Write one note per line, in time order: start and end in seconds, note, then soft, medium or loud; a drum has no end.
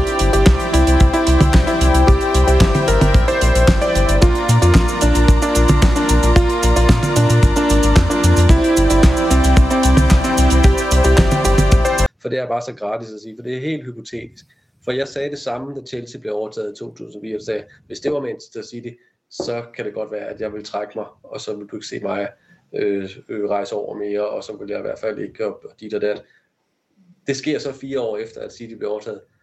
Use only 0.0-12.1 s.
0.00 0.30 C4 medium
0.00 0.30 E4 medium
0.00 4.18 E4 medium
0.00 0.26 G4 loud
0.00 0.30 G4 medium
0.00 4.18 C5 medium
0.00 0.30 D5 medium
0.00 2.03 D5 medium
0.00 4.18 G5 loud
0.07 closed hi-hat soft
0.19 0.29 G1 loud
0.19 closed hi-hat loud
0.33 0.43 G1 medium
0.33 0.70 C4 medium
0.33 0.70 E4 medium
0.33 0.70 G4 medium
0.33 0.66 G4 loud
0.33 0.70 D5 medium
0.33 closed hi-hat medium
0.46 0.56 C2 loud
0.46 kick loud
0.46 snare loud
0.46 clap loud
0.46 closed hi-hat medium
0.60 closed hi-hat soft
0.73 0.83 C2 loud
0.73 1.10 C4 medium
0.73 1.10 E4 medium
0.73 1.06 E4 loud
0.73 1.10 G4 medium
0.73 1.10 D5 medium
0.73 closed hi-hat loud
0.87 0.96 C2 medium
0.87 closed hi-hat medium
1.00 1.10 C2 loud
1.00 kick loud
1.00 closed hi-hat medium
1.13 1.64 C4 medium
1.13 1.64 E4 medium
1.13 1.57 E4 loud
1.13 1.64 G4 medium
1.13 1.64 D5 medium
1.13 closed hi-hat soft
1.27 1.36 C2 medium
1.27 closed hi-hat medium
1.40 1.50 C2 medium
1.40 closed hi-hat medium
1.40 high tom medium
1.54 1.63 C2 loud
1.54 kick loud
1.54 snare loud
1.54 clap loud
1.54 closed hi-hat medium
1.67 2.04 C4 medium
1.67 2.00 E4 medium
1.67 2.04 E4 medium
1.67 2.04 G4 medium
1.67 2.04 D5 medium
1.67 closed hi-hat soft
1.80 1.90 C2 medium
1.80 closed hi-hat loud
1.94 2.03 C2 medium
1.94 closed hi-hat medium
2.07 2.17 C2 loud
2.07 2.44 C4 medium
2.07 2.44 E4 medium
2.07 2.40 G4 loud
2.07 2.44 G4 medium
2.07 2.44 D5 medium
2.07 4.19 E5 medium
2.07 kick loud
2.07 closed hi-hat medium
2.21 closed hi-hat soft
2.34 2.44 C2 loud
2.34 closed hi-hat loud
2.47 2.57 C2 medium
2.47 2.84 C4 medium
2.47 2.84 E4 medium
2.47 2.80 G4 loud
2.47 2.84 G4 medium
2.47 2.84 D5 medium
2.47 closed hi-hat medium
2.61 2.70 G1 loud
2.61 kick loud
2.61 snare loud
2.61 clap loud
2.61 closed hi-hat medium
2.75 closed hi-hat soft
2.75 high tom medium
2.88 2.97 G1 loud
2.88 3.25 C4 medium
2.88 3.25 E4 medium
2.88 3.25 G4 medium
2.88 3.20 A#4 loud
2.88 3.25 D5 medium
2.88 closed hi-hat loud
3.01 3.11 G1 medium
3.01 closed hi-hat medium
3.01 high tom medium
3.14 3.24 A#1 loud
3.14 kick loud
3.14 closed hi-hat medium
3.28 3.78 C4 medium
3.28 3.78 E4 medium
3.28 3.78 G4 medium
3.28 3.71 C5 medium
3.28 3.78 D5 medium
3.28 closed hi-hat soft
3.41 3.51 A#1 medium
3.41 closed hi-hat loud
3.55 3.64 A#1 medium
3.55 closed hi-hat medium
3.68 3.77 G1 loud
3.68 kick loud
3.68 snare loud
3.68 clap medium
3.68 closed hi-hat medium
3.81 4.18 C4 medium
3.81 4.18 E4 medium
3.81 4.18 G4 medium
3.81 4.18 D5 medium
3.81 4.14 D5 medium
3.81 closed hi-hat soft
3.95 4.04 G1 medium
3.95 closed hi-hat loud
4.08 4.18 G1 medium
4.08 closed hi-hat medium
4.21 4.32 A#1 loud
4.21 4.58 A#3 medium
4.21 4.58 D4 medium
4.21 4.58 F4 medium
4.21 4.54 F4 loud
4.21 8.46 F4 medium
4.21 8.46 A#4 medium
4.21 4.58 D5 medium
4.21 12.06 D5 medium
4.21 8.46 A#5 medium
4.21 kick loud
4.21 closed hi-hat medium
4.21 cabasa medium
4.35 closed hi-hat soft
4.48 4.58 A#2 loud
4.48 closed hi-hat medium
4.48 cabasa medium
4.62 4.71 F2 medium
4.62 4.99 A#3 medium
4.62 4.99 D4 medium
4.62 4.99 F4 medium
4.62 4.94 F4 loud
4.62 4.99 D5 medium
4.62 closed hi-hat medium
4.62 cabasa soft
4.74 4.85 A#1 loud
4.74 kick loud
4.74 snare loud
4.74 clap medium
4.74 closed hi-hat medium
4.74 cabasa medium
4.88 closed hi-hat soft
4.88 cabasa soft
5.01 5.12 A#1 medium
5.01 5.39 A#3 medium
5.01 5.39 D4 medium
5.01 5.35 D4 medium
5.01 5.39 F4 medium
5.01 5.39 D5 medium
5.01 closed hi-hat loud
5.01 cabasa medium
5.15 5.25 A#1 medium
5.15 closed hi-hat medium
5.15 cabasa soft
5.28 5.38 A#1 loud
5.28 kick loud
5.28 closed hi-hat medium
5.28 cabasa medium
5.42 5.93 A#3 medium
5.42 5.92 D4 medium
5.42 5.86 D4 loud
5.42 5.93 F4 medium
5.42 5.93 D5 medium
5.42 closed hi-hat soft
5.42 cabasa soft
5.55 5.65 A#1 loud
5.55 closed hi-hat medium
5.55 cabasa medium
5.68 5.78 A#1 medium
5.68 closed hi-hat medium
5.68 high tom medium
5.68 cabasa soft
5.82 5.92 A#1 loud
5.82 kick loud
5.82 snare loud
5.82 clap loud
5.82 closed hi-hat medium
5.82 cabasa medium
5.96 6.33 A#3 medium
5.96 6.33 D4 medium
5.96 6.28 D4 medium
5.96 6.33 F4 medium
5.96 6.33 D5 medium
5.96 closed hi-hat soft
5.96 cabasa soft
6.09 6.19 A#1 loud
6.09 closed hi-hat medium
6.09 cabasa medium
6.23 6.32 A#1 medium
6.23 closed hi-hat medium
6.23 cabasa soft
6.36 6.45 A#1 loud
6.36 6.73 A#3 medium
6.36 6.73 D4 medium
6.36 6.73 F4 medium
6.36 6.68 F4 loud
6.36 6.73 D5 medium
6.36 kick loud
6.36 closed hi-hat medium
6.36 cabasa medium
6.49 closed hi-hat soft
6.63 6.72 A#1 loud
6.63 closed hi-hat loud
6.63 cabasa medium
6.76 6.86 A#1 medium
6.76 7.13 A#3 medium
6.76 7.13 D4 medium
6.76 7.13 F4 medium
6.76 7.09 F4 loud
6.76 7.13 D5 medium
6.76 closed hi-hat medium
6.76 cabasa medium
6.89 6.99 A#2 loud
6.89 kick loud
6.89 snare loud
6.89 clap medium
6.89 closed hi-hat medium
6.89 cabasa medium
7.03 closed hi-hat soft
7.03 high tom medium
7.03 cabasa soft
7.16 7.26 A#2 medium
7.16 7.53 A#3 medium
7.16 7.53 D4 medium
7.16 7.49 D4 loud
7.16 7.53 F4 medium
7.16 7.53 D5 medium
7.16 closed hi-hat loud
7.16 cabasa medium
7.30 7.39 A#2 medium
7.30 closed hi-hat medium
7.30 cabasa soft
7.43 7.52 G#1 loud
7.43 kick loud
7.43 closed hi-hat medium
7.43 cabasa medium
7.56 8.07 A#3 medium
7.56 8.07 D4 medium
7.56 8.00 D4 loud
7.56 8.07 F4 medium
7.56 8.07 D5 medium
7.56 closed hi-hat soft
7.56 cabasa soft
7.70 7.79 G#1 medium
7.70 closed hi-hat loud
7.70 cabasa medium
7.83 7.93 G#1 medium
7.83 closed hi-hat medium
7.83 cabasa medium
7.96 8.06 F2 loud
7.96 kick loud
7.96 snare loud
7.96 clap loud
7.96 closed hi-hat medium
7.96 cabasa medium
8.10 8.47 A#3 medium
8.10 8.47 D4 medium
8.10 8.43 D4 medium
8.10 8.47 F4 medium
8.10 8.47 D5 medium
8.10 closed hi-hat soft
8.10 cabasa soft
8.23 8.33 F2 medium
8.23 closed hi-hat loud
8.23 cabasa medium
8.37 8.46 F2 medium
8.37 closed hi-hat medium
8.37 cabasa medium
8.49 8.59 C2 loud
8.49 8.87 C4 medium
8.49 8.83 E4 loud
8.49 8.87 E4 medium
8.49 12.06 E4 medium
8.49 8.87 G4 medium
8.49 12.06 C5 medium
8.49 8.87 D5 medium
8.49 12.06 G5 medium
8.49 kick loud
8.49 closed hi-hat medium
8.49 cabasa medium
8.64 closed hi-hat soft
8.77 8.86 G1 loud
8.77 closed hi-hat medium
8.77 cabasa medium
8.90 9.00 G1 medium
8.90 9.27 C4 medium
8.90 9.23 E4 loud
8.90 9.27 E4 medium
8.90 9.27 G4 medium
8.90 9.27 D5 medium
8.90 closed hi-hat medium
8.90 cabasa medium
9.03 9.13 C2 loud
9.03 kick loud
9.03 snare loud
9.03 clap loud
9.03 closed hi-hat medium
9.03 cabasa medium
9.17 closed hi-hat soft
9.17 cabasa soft
9.30 9.40 C2 loud
9.30 9.63 C4 medium
9.30 9.67 C4 medium
9.30 9.67 E4 medium
9.30 9.67 G4 medium
9.30 9.67 D5 medium
9.30 closed hi-hat medium
9.30 cabasa medium
9.44 9.53 C2 medium
9.44 closed hi-hat medium
9.44 cabasa medium
9.57 9.67 C2 loud
9.57 kick loud
9.57 closed hi-hat medium
9.57 cabasa medium
9.70 10.21 C4 medium
9.70 10.14 C4 medium
9.70 10.21 E4 medium
9.70 10.21 G4 medium
9.70 10.21 D5 medium
9.70 closed hi-hat soft
9.70 cabasa soft
9.83 9.94 C2 medium
9.83 closed hi-hat loud
9.83 cabasa medium
9.97 10.07 C2 medium
9.97 closed hi-hat medium
9.97 high tom medium
9.97 cabasa soft
10.10 10.21 C2 loud
10.10 kick loud
10.10 snare loud
10.10 clap loud
10.10 closed hi-hat medium
10.10 cabasa medium
10.24 10.61 C4 medium
10.24 10.57 C4 medium
10.24 10.61 E4 medium
10.24 10.61 G4 medium
10.24 10.61 D5 medium
10.24 closed hi-hat soft
10.24 cabasa soft
10.38 10.47 C2 medium
10.38 closed hi-hat loud
10.38 cabasa medium
10.50 10.61 C2 medium
10.50 closed hi-hat medium
10.50 cabasa soft
10.64 10.74 C2 loud
10.64 11.01 C4 medium
10.64 11.01 E4 medium
10.64 10.97 G4 loud
10.64 11.01 G4 medium
10.64 11.01 D5 medium
10.64 kick loud
10.64 closed hi-hat medium
10.64 cabasa medium
10.78 closed hi-hat soft
10.78 cabasa soft
10.91 11.01 C2 loud
10.91 closed hi-hat loud
10.91 cabasa medium
11.04 11.14 C2 medium
11.04 11.42 C4 medium
11.04 11.42 E4 medium
11.04 11.37 G4 loud
11.04 11.42 G4 medium
11.04 11.42 D5 medium
11.04 closed hi-hat medium
11.04 cabasa soft
11.17 11.28 G1 loud
11.17 kick loud
11.17 snare loud
11.17 clap loud
11.17 closed hi-hat medium
11.17 cabasa medium
11.31 closed hi-hat soft
11.31 high tom medium
11.31 cabasa soft
11.45 11.54 G1 loud
11.45 11.82 C4 medium
11.45 11.82 E4 medium
11.45 11.77 G4 loud
11.45 11.82 G4 medium
11.45 11.82 D5 medium
11.45 closed hi-hat loud
11.45 cabasa medium
11.58 11.68 G1 medium
11.58 closed hi-hat medium
11.58 high tom medium
11.58 cabasa soft
11.72 11.81 A#1 loud
11.72 kick loud
11.72 closed hi-hat medium
11.72 cabasa medium
11.85 12.06 C4 medium
11.85 12.06 E4 medium
11.85 12.06 G4 medium
11.85 12.06 C5 medium
11.85 12.06 D5 medium
11.85 closed hi-hat soft
11.85 cabasa soft
11.98 12.06 G1 loud
11.98 closed hi-hat loud
11.98 cabasa medium